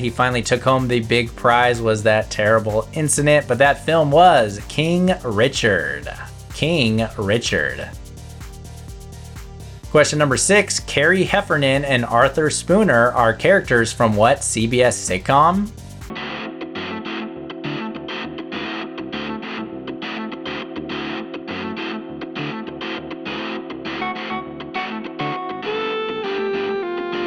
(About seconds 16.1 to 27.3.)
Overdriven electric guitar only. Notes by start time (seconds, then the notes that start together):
16.16 A3 E4 F#4 C5
16.61 muted overdriven electric guitar stroke
16.75 A3 E4 F#4 C5
16.90 muted overdriven electric guitar stroke
17.05 A3 E4 F#4 C5
17.20 muted overdriven electric guitar stroke
17.50 muted overdriven electric guitar stroke
17.64 A3 E4 F#4 D5
17.80 muted overdriven electric guitar stroke
17.95 muted overdriven electric guitar stroke
18.09 A3 E4 F#4 C5
18.24 muted overdriven electric guitar stroke
18.39 muted overdriven electric guitar stroke
18.52 G#3 D#4 F4 B4
18.64 A3 E4 F#4 C5
18.98 muted overdriven electric guitar stroke
19.13 A3 E4 F#4 C5
19.28 muted overdriven electric guitar stroke
19.43 A3 E4 F#4 C5
19.58 muted overdriven electric guitar stroke
19.88 muted overdriven electric guitar stroke
20.02 A3 E4 F#4 D5
20.18 muted overdriven electric guitar stroke
20.32 muted overdriven electric guitar stroke
20.46 A3 E4 F#4 C5
20.61 muted overdriven electric guitar stroke
20.76 muted overdriven electric guitar stroke
20.90 A3 E4 F#4 C5
21.34 muted overdriven electric guitar stroke
21.48 A3 E4 F#4 C5
21.63 muted overdriven electric guitar stroke
21.77 A3 E4 F#4 C5
21.93 muted overdriven electric guitar stroke
22.22 muted overdriven electric guitar stroke
22.36 A3 E4 F#4 D5
22.52 muted overdriven electric guitar stroke
22.67 muted overdriven electric guitar stroke
22.81 A3 E4 F#4 C5
22.97 muted overdriven electric guitar stroke
23.11 muted overdriven electric guitar stroke
23.26 G#3 D#4 F4 B4
23.38 A3 E4 F#4 C5
23.70 muted overdriven electric guitar stroke
23.85 A3 E4 F#4 C5
24.00 muted overdriven electric guitar stroke
24.16 A3 E4 F#4 C5
24.30 muted overdriven electric guitar stroke
24.60 muted overdriven electric guitar stroke
24.75 A3 E4 F#4 D5
24.91 muted overdriven electric guitar stroke
25.05 muted overdriven electric guitar stroke
25.19 A3 E4 F#4 C5
25.34 muted overdriven electric guitar stroke
25.50 muted overdriven electric guitar stroke
25.63 A3 D4 F4 B4
26.09 muted overdriven electric guitar stroke
26.24 A3 D4 F4 B4
26.38 muted overdriven electric guitar stroke
26.54 A3 D4 F4 B4
26.69 muted overdriven electric guitar stroke
26.98 muted overdriven electric guitar stroke
27.13 A3 D4 F4 D5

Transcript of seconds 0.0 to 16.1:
he finally took home the big prize was that terrible incident, but that film was King Richard. King Richard. Question number six Carrie Heffernan and Arthur Spooner are characters from what CBS sitcom?